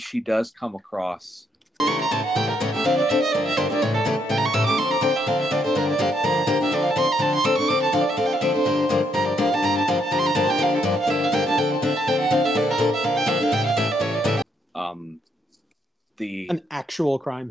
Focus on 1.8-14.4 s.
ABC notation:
X:1
M:4/4
L:1/8
Q:"Swing" 1/4=247
K:Dm
V:1 name="Violin"
^c' b a ^f g B ^c e | f d e _e d =e c d | ^c A z2 (3g b ^c' e' d' | c' b g e f e d c |
B d f a b2 z e | (3d f a c' b a c' e' ^c' | d' a (3f d e (3f g f e c- | c2 z2 b d f a |
b a f a (3b c' b a g | f A d f e f g a | g c e a g ^f =f e | d B z e f g e f |
g f e d ^c d e z |]
V:2 name="Steel-string acoustic guitar"
[A,,^C,E,A,^CG] z [A,,C,E,A,CG] z [A,,C,E,A,CG] z [A,,C,E,A,CG] [E,A,CG] | [D,F,CDA] z [D,F,CDA] z [G,,D,F,B,DG] z [G,,D,F,B,DG] [F,B,DG] | [A,,^C,E,A,^CG] z [A,,C,E,A,CG] z [A,,C,E,A,CG] z [A,,C,E,A,CG] [E,A,CG] | [D,F,CDA] z [D,F,CDA] z [D,F,CDA] z [D,F,CDA] [CDA] |
[G,,D,F,B,DG] z [G,,D,F,B,DG] z [G,,D,F,B,DG] z [G,,D,F,B,DG] [F,B,DG] | [D,F,CDA] z [D,F,CDA] z [D,F,CDA] z [D,F,CDA] [CDA] | [D,F,CDA] z [D,F,CDA] z [D,F,CDA] z [D,F,CDA] [CDA] | [G,,D,F,B,DG] z [G,,D,F,B,DG] z [G,,D,F,B,DG] z [G,,D,F,B,DG] [F,B,DG] |
[G,,D,F,B,DG] z [G,,D,F,B,DG] z [G,,D,F,B,DG] z [G,,D,F,B,DG] [F,B,DG] | [G,,D,F,B,DG] z [G,,D,F,B,DG] z [G,,D,F,B,DG] z [G,,D,F,B,DG] [F,B,DG] | [D,F,CDA] z [D,F,CDA] z [D,F,CDA] z [D,F,CDA] [CDA] | [B,,D,F,B,DA] z [B,,D,F,B,DA] z [B,,D,F,B,DA] z [B,,D,F,B,DA] [F,B,DA] |
[A,,^C,E,A,^CG] z [A,,C,E,A,CG] z [A,,C,E,A,CG] z [A,,C,E,A,CG] [E,A,CG] |]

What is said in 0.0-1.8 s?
she does come across